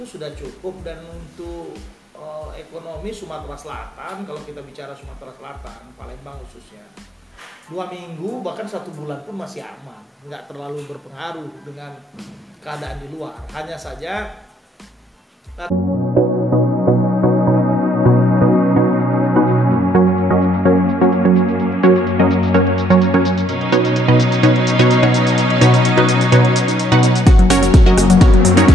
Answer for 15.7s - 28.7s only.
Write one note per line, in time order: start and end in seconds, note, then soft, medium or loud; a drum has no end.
15.70 15.89 F#2 medium
15.70 23.45 F#3 medium
15.70 15.89 A#3 medium
15.70 23.45 C#4 medium
15.82 closed hi-hat medium
15.82 cabasa soft
15.93 19.67 B2 medium
15.93 19.67 D#4 medium
15.93 closed hi-hat medium
15.93 cabasa soft
16.05 closed hi-hat soft
16.16 16.49 B2 medium
16.16 16.49 D#4 medium
16.16 16.49 F#4 medium
16.16 16.49 B4 medium
16.16 16.49 C#5 loud
16.16 closed hi-hat medium
16.16 cabasa medium
16.29 closed hi-hat soft
16.29 cabasa soft
16.40 closed hi-hat medium
16.40 cabasa soft
16.52 16.59 B2 medium
16.52 16.59 D#4 medium
16.52 16.59 F#4 medium
16.52 16.59 B4 medium
16.52 16.59 D#5 medium
16.64 closed hi-hat medium
16.64 cabasa medium
16.76 closed hi-hat soft
16.76 cabasa soft
16.87 16.95 B2 medium
16.87 16.95 D#4 medium
16.87 16.95 F#4 medium
16.87 16.95 B4 medium
16.87 16.95 C#5 medium
16.87 closed hi-hat medium
16.87 cabasa soft
17.00 closed hi-hat soft
17.11 closed hi-hat medium
17.11 cabasa medium
17.23 17.30 B2 medium
17.23 17.30 D#4 medium
17.23 17.30 F#4 medium
17.23 17.30 B4 medium
17.23 17.30 C#5 medium
17.23 closed hi-hat soft
17.23 cabasa soft
17.34 closed hi-hat medium
17.34 cabasa soft
17.47 17.58 B2 medium
17.47 17.58 D#4 medium
17.47 17.58 F#4 medium
17.47 17.58 B4 medium
17.47 17.58 C#5 medium
17.47 closed hi-hat soft
17.58 closed hi-hat medium
17.58 cabasa medium
17.70 closed hi-hat soft
17.70 cabasa soft
17.82 closed hi-hat medium
17.82 cabasa soft
17.94 closed hi-hat soft
18.05 18.38 B2 medium
18.05 18.38 D#4 medium
18.05 18.38 F#4 medium
18.05 18.38 B4 medium
18.05 18.38 C#5 loud
18.05 closed hi-hat medium
18.05 cabasa medium
18.18 closed hi-hat soft
18.18 cabasa soft
18.29 closed hi-hat medium
18.29 cabasa soft
18.41 18.48 B2 medium
18.41 18.48 D#4 medium
18.41 18.48 F#4 medium
18.41 18.48 B4 medium
18.41 18.48 D#5 medium
18.53 closed hi-hat medium
18.53 cabasa medium
18.65 closed hi-hat soft
18.65 cabasa soft
18.76 18.84 B2 medium
18.76 18.84 D#4 medium
18.76 18.84 F#4 medium
18.76 18.84 B4 medium
18.76 18.84 C#5 medium
18.76 closed hi-hat medium
18.76 cabasa soft
18.89 closed hi-hat soft
19.00 closed hi-hat medium
19.00 cabasa medium
19.12 closed hi-hat soft
19.12 cabasa soft
19.24 closed hi-hat medium
19.24 cabasa soft
19.36 19.69 B2 medium
19.36 19.69 D#4 medium
19.36 19.69 F#4 medium
19.36 19.69 B4 medium
19.36 19.69 F#5 medium
19.36 closed hi-hat soft
19.47 closed hi-hat medium
19.47 cabasa medium
19.60 closed hi-hat soft
19.60 cabasa soft
19.71 23.45 F#2 medium
19.71 23.45 A#3 medium
19.71 closed hi-hat medium
19.71 cabasa soft
19.83 closed hi-hat soft
19.94 20.27 F#3 medium
19.94 20.27 C#4 medium
19.94 20.27 F#4 medium
19.94 20.27 A#4 medium
19.94 20.27 C#5 loud
19.94 closed hi-hat medium
19.94 cabasa medium
20.07 closed hi-hat soft
20.07 cabasa soft
20.18 closed hi-hat medium
20.18 cabasa soft
20.30 20.37 F#3 medium
20.30 20.37 C#4 medium
20.30 20.37 F#4 medium
20.30 20.37 A#4 medium
20.30 20.37 D#5 medium
20.42 closed hi-hat medium
20.42 cabasa medium
20.54 closed hi-hat soft
20.54 cabasa soft
20.65 20.73 F#3 medium
20.65 20.73 C#4 medium
20.65 20.73 F#4 medium
20.65 20.73 A#4 medium
20.65 20.73 C#5 medium
20.65 closed hi-hat medium
20.65 cabasa soft
20.78 closed hi-hat soft
20.89 closed hi-hat medium
20.89 cabasa medium
21.01 21.08 F#3 medium
21.01 21.08 C#4 medium
21.01 21.08 F#4 medium
21.01 21.08 A#4 medium
21.01 21.08 C#5 medium
21.01 closed hi-hat soft
21.01 cabasa soft
21.12 closed hi-hat medium
21.12 cabasa soft
21.25 21.36 F#3 medium
21.25 21.36 C#4 medium
21.25 21.36 F#4 medium
21.25 21.36 A#4 medium
21.25 21.36 C#5 medium
21.25 closed hi-hat soft
21.36 closed hi-hat medium
21.36 cabasa medium
21.49 closed hi-hat soft
21.49 cabasa soft
21.60 closed hi-hat medium
21.60 cabasa soft
21.72 closed hi-hat soft
21.83 22.16 F#3 medium
21.83 22.16 C#4 medium
21.83 22.16 F#4 medium
21.83 22.16 A#4 medium
21.83 22.16 C#5 loud
21.83 closed hi-hat medium
21.83 cabasa medium
21.96 closed hi-hat soft
21.96 cabasa soft
22.07 closed hi-hat medium
22.07 cabasa soft
22.19 22.26 F#3 medium
22.19 22.26 C#4 medium
22.19 22.26 F#4 medium
22.19 22.26 A#4 medium
22.19 22.26 D#5 medium
22.31 closed hi-hat medium
22.31 cabasa medium
22.43 closed hi-hat soft
22.43 cabasa soft
22.54 22.62 F#3 medium
22.54 22.62 C#4 medium
22.54 22.62 F#4 medium
22.54 22.62 A#4 medium
22.54 22.62 C#5 medium
22.54 closed hi-hat medium
22.54 cabasa soft
22.67 closed hi-hat soft
22.78 closed hi-hat medium
22.78 cabasa medium
22.90 22.97 F#3 medium
22.90 22.97 C#4 medium
22.90 22.97 F#4 medium
22.90 22.97 A#4 medium
22.90 22.97 C#5 medium
22.90 closed hi-hat soft
22.90 cabasa soft
23.02 closed hi-hat medium
23.02 cabasa soft
23.14 23.25 F#3 medium
23.14 23.25 C#4 medium
23.14 23.25 F#4 medium
23.14 23.25 A#4 medium
23.14 23.25 C#5 medium
23.14 closed hi-hat soft
23.25 closed hi-hat medium
23.25 cabasa medium
23.38 closed hi-hat soft
23.38 cabasa soft
23.49 27.23 B2 medium
23.49 27.23 F#3 medium
23.49 27.23 C#4 medium
23.49 27.23 D#4 medium
23.49 closed hi-hat medium
23.49 cabasa soft
23.61 closed hi-hat soft
23.72 24.05 B2 medium
23.72 24.05 D#4 medium
23.72 24.05 F#4 medium
23.72 24.05 B4 medium
23.72 24.05 C#5 loud
23.72 closed hi-hat medium
23.72 cabasa medium
23.85 closed hi-hat medium
23.85 cabasa soft
23.96 closed hi-hat medium
23.96 cabasa soft
24.08 24.15 B2 medium
24.08 24.15 D#4 medium
24.08 24.15 F#4 medium
24.08 24.15 B4 medium
24.08 24.15 D#5 medium
24.20 closed hi-hat medium
24.20 cabasa medium
24.32 closed hi-hat medium
24.32 cabasa soft
24.43 24.51 B2 medium
24.43 24.51 D#4 medium
24.43 24.51 F#4 medium
24.43 24.51 B4 medium
24.43 24.51 C#5 medium
24.43 closed hi-hat medium
24.43 cabasa soft
24.56 closed hi-hat soft
24.67 closed hi-hat medium
24.67 cabasa medium
24.79 24.86 B2 medium
24.79 24.86 D#4 medium
24.79 24.86 F#4 medium
24.79 24.86 B4 medium
24.79 24.86 C#5 medium
24.79 closed hi-hat medium
24.79 cabasa soft
24.91 closed hi-hat medium
24.91 cabasa soft
25.03 25.13 B2 medium
25.03 25.13 D#4 medium
25.03 25.13 F#4 medium
25.03 25.13 B4 medium
25.03 25.13 C#5 medium
25.03 closed hi-hat soft
25.14 closed hi-hat medium
25.14 cabasa medium
25.27 closed hi-hat medium
25.27 cabasa soft
25.38 closed hi-hat medium
25.38 cabasa soft
25.50 closed hi-hat soft
25.61 25.94 B2 medium
25.61 25.94 D#4 medium
25.61 25.94 F#4 medium
25.61 25.94 B4 medium
25.61 25.94 C#5 loud
25.61 closed hi-hat medium
25.61 cabasa medium
25.74 closed hi-hat medium
25.74 cabasa soft
25.85 closed hi-hat medium
25.85 cabasa soft
25.97 26.04 B2 medium
25.97 26.04 D#4 medium
25.97 26.04 F#4 medium
25.97 26.04 B4 medium
25.97 26.04 D#5 medium
25.97 closed hi-hat soft
26.09 closed hi-hat medium
26.09 cabasa medium
26.21 closed hi-hat medium
26.21 cabasa soft
26.32 26.40 B2 medium
26.32 26.40 D#4 medium
26.32 26.40 F#4 medium
26.32 26.40 B4 medium
26.32 26.40 C#5 medium
26.32 closed hi-hat medium
26.32 cabasa soft
26.45 closed hi-hat soft
26.56 closed hi-hat medium
26.56 cabasa medium
26.68 closed hi-hat medium
26.68 cabasa soft
26.79 closed hi-hat medium
26.79 cabasa soft
26.92 27.25 B2 medium
26.92 27.25 D#4 medium
26.92 27.25 F#4 medium
26.92 27.25 B4 medium
26.92 27.25 F#5 medium
26.92 closed hi-hat soft
27.03 closed hi-hat medium
27.03 cabasa medium
27.15 closed hi-hat medium
27.15 cabasa soft
27.27 28.74 F#3 medium
27.27 28.74 A#3 medium
27.27 28.74 C#4 medium
27.27 27.35 F#4 loud
27.27 kick loud
27.27 snare soft
27.27 closed hi-hat medium
27.27 riser medium
27.27 cabasa soft
27.39 27.47 F#3 medium
27.39 closed hi-hat soft
27.50 27.70 F#1 loud
27.50 27.83 F#3 medium
27.50 27.83 C#4 medium
27.50 27.59 F#4 medium
27.50 27.83 F#4 medium
27.50 27.83 A#4 medium
27.50 27.83 C#5 loud
27.50 cross-stick medium
27.50 open hi-hat loud
27.50 cabasa medium
27.63 27.70 F#3 medium
27.63 closed hi-hat medium
27.63 cabasa soft
27.74 27.82 F#3 medium
27.74 kick loud
27.74 snare medium
27.74 closed hi-hat medium
27.74 cabasa soft
27.86 27.93 F#3 medium
27.86 27.93 C#4 medium
27.86 27.94 F#4 medium
27.86 27.93 F#4 medium
27.86 27.93 A#4 medium
27.86 27.93 D#5 medium
27.97 28.18 F#1 loud
27.97 28.06 F#3 medium
27.97 cross-stick medium
27.97 open hi-hat loud
27.97 cabasa medium
28.10 28.17 F#3 medium
28.10 closed hi-hat medium
28.10 cabasa soft
28.21 28.28 F#3 medium
28.21 28.28 C#4 medium
28.21 28.29 F#4 medium
28.21 28.28 F#4 medium
28.21 28.28 A#4 medium
28.21 28.28 C#5 medium
28.21 kick loud
28.21 snare medium
28.21 closed hi-hat medium
28.21 cabasa soft
28.34 28.41 F#3 medium
28.34 closed hi-hat soft
28.45 28.65 F#2 loud
28.45 28.53 F#3 medium
28.45 open hi-hat loud
28.45 cabasa medium
28.57 28.64 F#3 medium
28.57 28.64 C#4 medium
28.57 28.65 D#4 medium
28.57 28.64 F#4 medium
28.57 28.64 A#4 medium
28.57 28.64 C#5 medium
28.57 closed hi-hat medium
28.57 cabasa soft
28.68 28.74 F#3 medium
28.68 kick loud
28.68 snare medium
28.68 closed hi-hat medium
28.68 cabasa soft